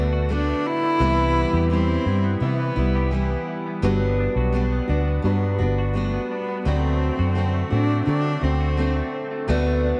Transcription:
Already playing: fingered electric bass D2, clean electric guitar F#3 A3 D4 F#4, steel-string acoustic guitar A3 B3 F#4, felt piano B3 A4 D5
0.13 clean electric guitar F#4
0.29 steel-string acoustic guitar D3 A3 B3 F#4, clean electric guitar D4, cello D4
0.48 clean electric guitar A3
0.66 clean electric guitar D4, cello E4
0.83 clean electric guitar A3
0.99 fingered electric bass C2, steel-string acoustic guitar C3 E3 G3 B3 E4, clean electric guitar E3, felt piano C4 B4 E5
1.19 clean electric guitar B3
1.36 clean electric guitar E4
1.53 fingered electric bass E2, clean electric guitar G4
1.70 steel-string acoustic guitar E3 G3 E4, cello C4, clean electric guitar E4
2.05 fingered electric bass G2, steel-string acoustic guitar G3 E4, clean electric guitar E4
2.24 clean electric guitar B3
2.40 fingered electric bass C3, steel-string acoustic guitar E3 G3 B3 E4, clean electric guitar E3, felt piano B3 B4 E5, cello B3
2.60 clean electric guitar B3
2.76 fingered electric bass C2, steel-string acoustic guitar G3 B3 E4, clean electric guitar E4
2.95 clean electric guitar G4
3.11 steel-string acoustic guitar E3 G3 B3 E4, clean electric guitar E4
3.30 clean electric guitar B3
3.48 clean electric guitar E4
3.66 clean electric guitar B3
3.82 fingered electric bass G1, clean electric guitar F#3, felt piano G3 F#4 B4, steel-string acoustic guitar G3 B3 D4 F#4
4.01 clean electric guitar B3
4.19 clean electric guitar D4
4.36 fingered electric bass B1, clean electric guitar F#4
4.52 steel-string acoustic guitar G3 B3 D4 F#4, clean electric guitar D4
4.72 clean electric guitar B3
4.88 fingered electric bass D2, steel-string acoustic guitar B3 D4 F#4, clean electric guitar D4
5.07 clean electric guitar B3
5.22 fingered electric bass G2, clean electric guitar F#3, steel-string acoustic guitar G3 B3 D4 F#4, felt piano G3 F#4 B4
5.43 clean electric guitar B3
5.58 fingered electric bass G1, steel-string acoustic guitar B3 D4 F#4, clean electric guitar D4
5.78 clean electric guitar F#4
5.93 steel-string acoustic guitar G3 B3 D4 F#4, clean electric guitar D4
5.98 cello A3
6.14 clean electric guitar B3
6.31 cello B3, clean electric guitar D4
6.49 clean electric guitar B3
6.65 fingered electric bass D2, steel-string acoustic guitar D3 A3 C4 F#4, clean electric guitar F#3, felt piano C4 F#4 D5, cello C4
6.84 clean electric guitar A3
7.01 clean electric guitar C4
7.19 fingered electric bass F#2, clean electric guitar F#4
7.35 steel-string acoustic guitar D3 A3 C4 F#4, clean electric guitar C4
7.54 clean electric guitar A3
7.70 fingered electric bass A2, steel-string acoustic guitar A3 C4 F#4, clean electric guitar C4, cello D4
7.89 clean electric guitar A3
8.06 steel-string acoustic guitar D3 A3 C4 F#4, fingered electric bass D3, clean electric guitar F#3, felt piano C4 F#4 A4, cello D4
8.24 clean electric guitar A3
8.41 fingered electric bass D2, steel-string acoustic guitar A3 C4 F#4, clean electric guitar C4, cello C4
8.60 clean electric guitar F#4
8.77 steel-string acoustic guitar D3 A3 C4 F#4, clean electric guitar C4
8.96 clean electric guitar A3
9.14 clean electric guitar C4
9.31 clean electric guitar A3
9.47 fingered electric bass D2, steel-string acoustic guitar D3 A3 B3 F#4, clean electric guitar A3, felt piano B3 A4 D5
9.66 clean electric guitar A3
9.84 clean electric guitar D4

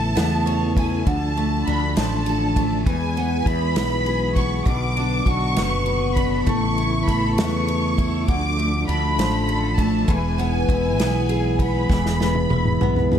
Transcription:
Already playing: fretless electric bass A1, tonewheel organ C#3 E3 A3 B3 E4, steel-string acoustic guitar A3 E4 A4, violin section A5
0.15 fretless electric bass E2, steel-string acoustic guitar B3, snare, ride
0.46 steel-string acoustic guitar C#5, ride
0.76 steel-string acoustic guitar E4, violin section G#5, kick, ride
1.06 fretless electric bass D2, steel-string acoustic guitar D3, tonewheel organ F3 D4, violin section A5, kick, ride
1.37 steel-string acoustic guitar A3, ride
1.67 fretless electric bass D2, steel-string acoustic guitar D4, violin section B5, ride
1.96 fretless electric bass A1, steel-string acoustic guitar F3, violin section A5, snare, ride
2.26 steel-string acoustic guitar A4, ride
2.56 steel-string acoustic guitar A3, kick, ride
2.86 fretless electric bass E2, tonewheel organ E3 G#3 B3, steel-string acoustic guitar E3, violin section G#5, kick, ride
3.17 steel-string acoustic guitar B3, ride
3.45 fretless electric bass E2, steel-string acoustic guitar E4, violin section B5, kick, ride
3.76 fretless electric bass B1, steel-string acoustic guitar B3, snare, ride
4.06 steel-string acoustic guitar G#4, ride
4.35 steel-string acoustic guitar B3, violin section C#6, kick, ride
4.65 fretless electric bass B1, steel-string acoustic guitar B2, tonewheel organ D3 F#3, violin section D6, kick, ride
4.97 steel-string acoustic guitar D4, ride
5.25 fretless electric bass B1, steel-string acoustic guitar F#4, violin section C#6, kick, ride
5.56 fretless electric bass F#1, steel-string acoustic guitar B3, snare, ride
5.86 steel-string acoustic guitar B4, ride
6.15 steel-string acoustic guitar D4, violin section B5, kick, ride
6.46 fretless electric bass A1, tonewheel organ C#3 E3 A3 E4, steel-string acoustic guitar A3, violin section C#6, kick, ride
6.78 steel-string acoustic guitar E4, ride
7.08 fretless electric bass A1, steel-string acoustic guitar A4, violin section B5, kick, ride
7.38 fretless electric bass E2, steel-string acoustic guitar B3, violin section C#6, snare, ride
7.67 steel-string acoustic guitar C#5, ride
7.98 steel-string acoustic guitar E4, kick, ride
8.27 fretless electric bass D2, steel-string acoustic guitar D3, tonewheel organ F3 D4, violin section D6, kick, ride
8.57 steel-string acoustic guitar A3, ride
8.88 fretless electric bass D2, steel-string acoustic guitar D4, violin section B5, ride
9.18 fretless electric bass A1, steel-string acoustic guitar F3, snare, ride
9.47 steel-string acoustic guitar A4, ride
9.77 steel-string acoustic guitar A3, violin section A5, kick, ride
10.08 fretless electric bass E1, steel-string acoustic guitar E3, tonewheel organ E3 G#3 B3, violin section G#5, kick, ride
10.38 steel-string acoustic guitar B3, ride
10.69 fretless electric bass E1, steel-string acoustic guitar E4, kick, ride
10.99 fretless electric bass B1, steel-string acoustic guitar B3, snare, ride
11.29 steel-string acoustic guitar G#4, ride
11.59 steel-string acoustic guitar B3, violin section B5, kick, ride
11.89 fretless electric bass E1, steel-string acoustic guitar E3, kick, snare
12.06 snare
12.20 steel-string acoustic guitar B3, snare
12.35 high tom
12.50 fretless electric bass E1, steel-string acoustic guitar E4, high tom
12.65 mid tom
12.81 fretless electric bass B1, steel-string acoustic guitar B3, mid tom
12.96 mid tom
13.12 steel-string acoustic guitar G#4, mid tom

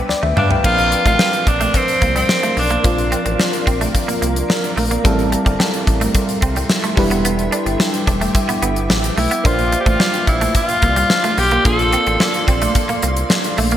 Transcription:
Already playing: fm electric piano G3 B3 D4 B4, ambient pad B4 D5 G5 D6
0.09 analog synth bass D2, fm electric piano B4 D5, muted clean electric guitar stroke, snare
0.23 analog synth bass D2, clean electric guitar A3, fm electric piano E5, high tom
0.37 analog synth bass G2, clean electric guitar G3, tenor saxophone D4, fm electric piano D5 F5, mid tom
0.50 fm electric piano E5 G5, floor tom
0.63 analog synth bass A#1, fm electric piano F3 C4 D4 A#4, clean electric guitar A#3, tenor saxophone F4, ambient pad A#4 D5 F5 C6, kick, crash
0.78 closed hi-hat
0.92 muted clean electric guitar stroke, closed hi-hat
1.06 analog synth bass A1, clean electric guitar A3, tenor saxophone F4, kick, closed hi-hat
1.19 clean electric guitar G3, snare
1.33 closed hi-hat
1.47 analog synth bass A#1, tenor saxophone D4, muted clean electric guitar stroke, kick, closed hi-hat
1.61 clean electric guitar A3, closed hi-hat
1.74 tenor saxophone C4, muted clean electric guitar stroke, kick, closed hi-hat
1.88 closed hi-hat
2.02 analog synth bass C2, clean electric guitar A#3, kick, closed hi-hat
2.16 clean electric guitar G3, tenor saxophone C4, closed hi-hat
2.29 snare
2.43 clean electric guitar A3, closed hi-hat
2.57 analog synth bass B1, tenor saxophone D4, muted clean electric guitar stroke, open hi-hat
2.70 clean electric guitar A#3, closed hi-hat
2.83 analog synth bass A#1, fm electric piano F3 C4 D4 F4, clean electric guitar A#3, ambient pad A#5, kick, closed hi-hat
2.98 closed hi-hat
3.12 clean electric guitar C4, closed hi-hat
3.26 analog synth bass A1, muted clean electric guitar stroke, closed hi-hat
3.40 muted clean electric guitar stroke, snare
3.53 closed hi-hat
3.67 analog synth bass A#1, clean electric guitar C4, kick, closed hi-hat
3.81 clean electric guitar A3, closed hi-hat
3.95 muted clean electric guitar stroke, kick, closed hi-hat
4.08 clean electric guitar A#3, closed hi-hat
4.22 analog synth bass C2, clean electric guitar A#3, closed hi-hat
4.36 closed hi-hat
4.50 muted clean electric guitar stroke, snare
4.64 closed hi-hat
4.77 analog synth bass A#1, clean electric guitar A3, open hi-hat
4.91 clean electric guitar A#3, closed hi-hat
5.04 analog synth bass A1, fm electric piano G3 C4 E4 A4, clean electric guitar A3, ambient pad A4 E5 G5 C6, kick, closed hi-hat
5.19 closed hi-hat
5.32 muted clean electric guitar stroke, closed hi-hat
5.46 analog synth bass G1, clean electric guitar G3, kick, closed hi-hat
5.60 clean electric guitar G3, snare
5.74 closed hi-hat
5.87 analog synth bass A1, muted clean electric guitar stroke, kick, closed hi-hat
6.01 clean electric guitar A3, closed hi-hat
6.14 muted clean electric guitar stroke, kick, closed hi-hat
6.29 closed hi-hat
6.42 analog synth bass C2, clean electric guitar C4, kick, closed hi-hat
6.56 clean electric guitar G3, closed hi-hat
6.70 snare
6.84 clean electric guitar A3, closed hi-hat
6.96 analog synth bass E1, fm electric piano G3 D4 E4 B4, ambient pad B4 D6, muted clean electric guitar stroke, kick, open hi-hat
7.11 clean electric guitar B3, closed hi-hat
7.25 clean electric guitar B3, closed hi-hat
7.39 closed hi-hat
7.52 clean electric guitar D4, closed hi-hat
7.66 analog synth bass G1, muted clean electric guitar stroke, closed hi-hat
7.80 muted clean electric guitar stroke, snare
7.94 closed hi-hat
8.07 analog synth bass E1, clean electric guitar D4, kick, closed hi-hat
8.21 clean electric guitar A3, closed hi-hat
8.35 muted clean electric guitar stroke, kick, closed hi-hat
8.49 clean electric guitar B3, closed hi-hat
8.62 analog synth bass G1, clean electric guitar B3, closed hi-hat
8.76 closed hi-hat
8.90 analog synth bass A1, muted clean electric guitar stroke, snare
9.04 closed hi-hat
9.17 analog synth bass B1, clean electric guitar A3, tenor saxophone E4, open hi-hat
9.31 clean electric guitar B3, closed hi-hat
9.44 analog synth bass A#1, fm electric piano A#3 D4 F4 C5, ambient pad A#3 D5 F5 C6, clean electric guitar A#3, tenor saxophone F4, kick, closed hi-hat
9.59 closed hi-hat
9.72 muted clean electric guitar stroke, closed hi-hat
9.80 tenor saxophone G4
9.86 analog synth bass A1, clean electric guitar A3, tenor saxophone F4, kick, closed hi-hat
10.00 clean electric guitar G3, snare
10.14 closed hi-hat
10.27 analog synth bass A#1, tenor saxophone E4, muted clean electric guitar stroke, kick, closed hi-hat
10.41 clean electric guitar A3, closed hi-hat
10.55 tenor saxophone F4, muted clean electric guitar stroke, kick, closed hi-hat
10.69 closed hi-hat
10.82 analog synth bass C2, clean electric guitar A#3, kick, closed hi-hat
10.96 clean electric guitar G3, closed hi-hat
11.10 snare
11.24 clean electric guitar A3, closed hi-hat
11.38 analog synth bass B1, tenor saxophone G4, muted clean electric guitar stroke, open hi-hat
11.51 clean electric guitar A#3, closed hi-hat
11.64 analog synth bass A#1, fm electric piano A#3 D4 F4 A4, clean electric guitar A#3, tenor saxophone A4, kick, closed hi-hat
11.79 closed hi-hat
11.92 clean electric guitar C4, closed hi-hat
12.07 analog synth bass A1, muted clean electric guitar stroke, closed hi-hat
12.20 muted clean electric guitar stroke, snare
12.34 closed hi-hat
12.48 analog synth bass A#1, clean electric guitar C4, kick, closed hi-hat
12.62 clean electric guitar A3, closed hi-hat
12.75 muted clean electric guitar stroke, kick, closed hi-hat
12.89 clean electric guitar A#3, closed hi-hat
13.02 analog synth bass C2, clean electric guitar A#3, closed hi-hat
13.17 closed hi-hat
13.30 muted clean electric guitar stroke, snare
13.44 closed hi-hat
13.58 analog synth bass A#1, clean electric guitar A3, open hi-hat
13.71 clean electric guitar A#3, closed hi-hat

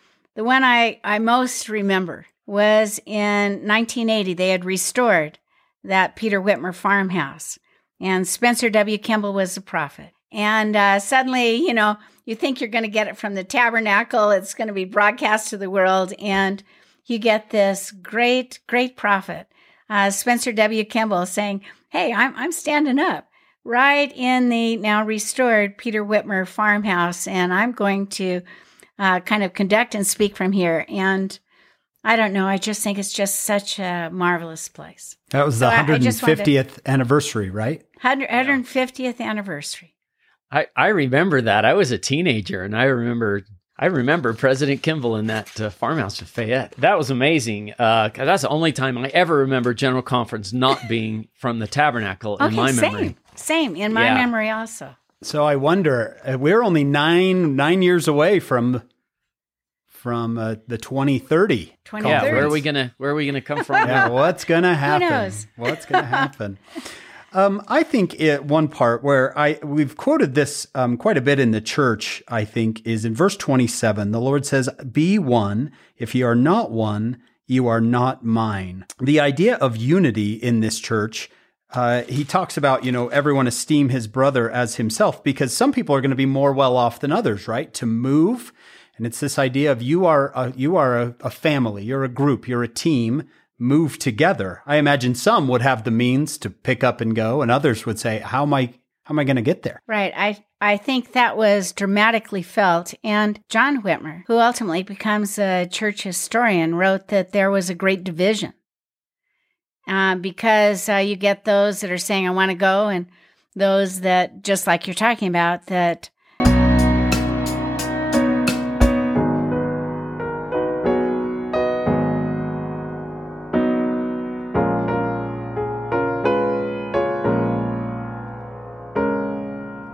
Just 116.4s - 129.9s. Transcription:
Already playing: string section D#3 B3 C#4 F#4, grand piano B3 D#4 F4 F#4 B4 C#5 D#5
116.45 fingered electric bass B1, grand piano B1 B2 B3 D#4 C#5, pedal steel guitar D#4, kick, closed hi-hat
116.79 closed hi-hat
117.12 cross-stick, closed hi-hat
117.46 closed hi-hat
117.79 pedal steel guitar D#4, closed hi-hat
118.13 grand piano B3 D#4 C#5, closed hi-hat
118.47 cross-stick, closed hi-hat
118.80 grand piano B3 D#4 C#5, kick, closed hi-hat
119.15 grand piano G#1 G#2 F#3 B3 G#4
119.19 grand piano D#4
119.51 grand piano D#4 F#4 B4
120.20 grand piano A#4
120.52 grand piano D#4 F#4 B4
120.84 grand piano F#3 B3 G#4 C#5
120.88 grand piano F#4
121.53 grand piano F#4 B4 D#5
121.86 grand piano G#1 G#2 F#3 B3 G#4
123.53 grand piano F#3 B3 D#4
124.54 grand piano A#1 A#2 G#3 C#4 F4 G#4 A#4
124.88 grand piano C#4 F4 A#4
125.56 grand piano G#4
125.92 grand piano C#4 F4 A#4
126.23 grand piano G#3 C#4 F4 G#4 B4
126.94 grand piano F4 G#4 C#5
127.24 grand piano A#1 A#2 G#3 C#4 A#4
128.95 grand piano G#3 C#4 A#4

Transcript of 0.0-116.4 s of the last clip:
the one I, I most remember was in 1980. They had restored that Peter Whitmer farmhouse, and Spencer W. Kimball was the prophet. And uh, suddenly, you know, you think you're going to get it from the tabernacle, it's going to be broadcast to the world, and you get this great, great prophet, uh, Spencer W. Kimball, saying, Hey, I'm, I'm standing up right in the now restored Peter Whitmer farmhouse, and I'm going to uh, kind of conduct and speak from here. And I don't know. I just think it's just such a marvelous place. That was the so 150th to, anniversary, right? 100, 150th anniversary. I, I remember that. I was a teenager and I remember I remember President Kimball in that uh, farmhouse in Fayette. That was amazing. Uh, that's the only time I ever remember General Conference not being from the Tabernacle okay, in my same, memory. Same same in my yeah. memory also. So I wonder, uh, we're only nine nine years away from from uh, the 2030. 2030. Yeah, where are we gonna where are we gonna come from? yeah, what's gonna happen? What's gonna happen? Um, I think it, one part where I we've quoted this um, quite a bit in the church. I think is in verse twenty seven. The Lord says, "Be one. If you are not one, you are not mine." The idea of unity in this church. Uh, he talks about, you know, everyone esteem his brother as himself because some people are going to be more well off than others, right? To move, and it's this idea of you are a, you are a, a family, you're a group, you're a team move together. I imagine some would have the means to pick up and go, and others would say, "How am I? How am I going to get there?" Right. I I think that was dramatically felt. And John Whitmer, who ultimately becomes a church historian, wrote that there was a great division uh, because uh, you get those that are saying, "I want to go," and those that, just like you're talking about, that